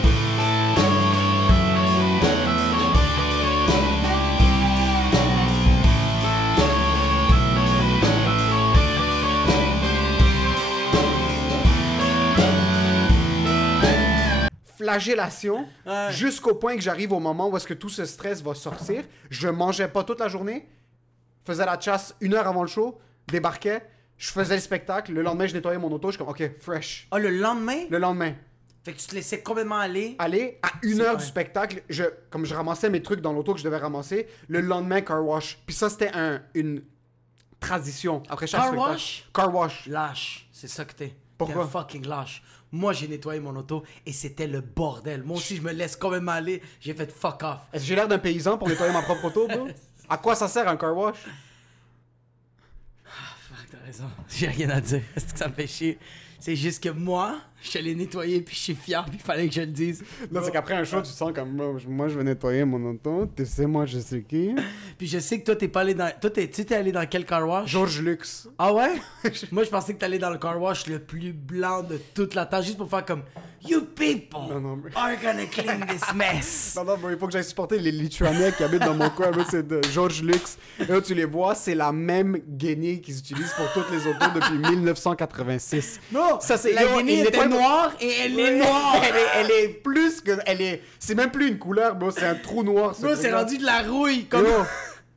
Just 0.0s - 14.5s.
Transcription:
0.03 fingered electric bass A2, distorted electric guitar A2 E3 A3, kick, open hi-hat
0.38 lead electric guitar E4 A4, open hi-hat
0.76 fingered electric bass G2, lead electric guitar A4 C#5, snare, open hi-hat
1.13 lead electric guitar A4 C#5, open hi-hat
1.49 fingered electric bass F#2, lead electric guitar A4 E5, kick, open hi-hat
1.74 lead electric guitar A4 C#5
1.86 open hi-hat
1.97 lead electric guitar F#4 B4
2.20 fingered electric bass E2, lead electric guitar C#5 F#5, snare, open hi-hat
2.47 lead electric guitar B4 E5
2.58 open hi-hat
2.72 lead electric guitar A4 C#5
2.77 snare
2.94 fingered electric bass D2, distorted electric guitar D3 A3 D4, lead electric guitar A4 D5, kick, open hi-hat
3.18 lead electric guitar B4 D5
3.31 open hi-hat
3.41 lead electric guitar A4 C#5
3.66 fingered electric bass C#2, lead electric guitar F#4 B4, snare, open hi-hat
4.03 lead electric guitar E4 G4, open hi-hat
4.39 fingered electric bass C2, distorted electric guitar C3 G3 C4, kick, open hi-hat
4.76 open hi-hat
4.94 lead electric guitar D#4 F#4
5.12 fingered electric bass B1, snare, open hi-hat
5.48 open hi-hat
5.66 kick
5.84 fingered electric bass A1, distorted electric guitar A2 E3 A3, kick, open hi-hat
6.21 lead electric guitar E4 A4, open hi-hat
6.57 fingered electric bass C#2, lead electric guitar A4 C#5, snare, open hi-hat
6.93 lead electric guitar A4 C#5, open hi-hat
7.29 fingered electric bass B1, lead electric guitar A4 E5, kick, open hi-hat
7.55 lead electric guitar A4 C#5
7.66 open hi-hat
7.79 lead electric guitar F#4 B4
8.02 fingered electric bass A1, lead electric guitar C#5 F#5, snare, open hi-hat
8.26 lead electric guitar B4 E5
8.38 open hi-hat
8.48 lead electric guitar A4 C#5
8.73 fingered electric bass D2, distorted electric guitar D3 A3, lead electric guitar A4 D5, kick, open hi-hat
8.77 distorted electric guitar D4
8.98 lead electric guitar B4 D5
9.11 open hi-hat
9.23 lead electric guitar A4 C#5
9.45 fingered electric bass C#2, lead electric guitar F#4 B4, snare, open hi-hat
9.82 lead electric guitar G4 C5, open hi-hat
10.19 fingered electric bass C2, distorted electric guitar C3 G3 C4, kick, open hi-hat
10.56 muted fingered electric bass stroke, open hi-hat
10.92 fingered electric bass D2, snare, open hi-hat
11.29 open hi-hat
11.48 snare
11.63 fingered electric bass E2, distorted electric guitar A2 E3 A3, kick, open hi-hat
11.99 lead electric guitar A4 C#5, open hi-hat
12.35 fingered electric bass F#2, lead electric guitar C#5 F#5, snare, open hi-hat
12.74 open hi-hat
13.09 fingered electric bass E2, kick, open hi-hat
13.45 lead electric guitar B4 E5, open hi-hat
13.80 fingered electric bass C#2, lead electric guitar E5 A5, snare, open hi-hat
14.18 open hi-hat
14.31 lead electric guitar D5 G5

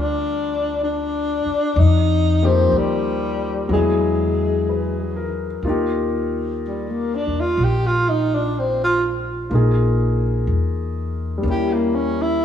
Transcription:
Already playing: upright bass D2, grand piano G3 C4 F4 A#4, tenor saxophone D4
0.83 tenor saxophone D4
1.46 muted upright bass stroke
1.76 upright bass F2, tenor saxophone D#4
2.43 grand piano F3 A#3 D#4 G4, tenor saxophone C4
2.72 upright bass D#2
2.77 tenor saxophone G3
3.69 upright bass E2, grand piano F#3 B3 E4, tenor saxophone G#3
3.73 grand piano G#4
4.69 grand piano B4
5.16 grand piano A#4
5.63 upright bass D#2, grand piano A#3 F4
5.67 grand piano D#4 G4
6.67 tenor saxophone G3
6.90 tenor saxophone A#3
7.15 tenor saxophone D4
7.27 upright bass E2
7.41 tenor saxophone F4
7.57 upright bass A#1
7.64 tenor saxophone G4
7.87 tenor saxophone F4
8.09 tenor saxophone D#4
8.35 tenor saxophone D4
8.59 tenor saxophone C4
8.84 tenor saxophone F4
9.50 upright bass A#1, grand piano A#3 D#4 F4
9.55 grand piano G#4
10.47 upright bass E2
11.38 grand piano G3
11.42 upright bass D#2, grand piano A#3 C#4
11.50 grand piano E4, tenor saxophone G4
11.74 tenor saxophone A#3
11.95 tenor saxophone C#4
12.22 tenor saxophone E4

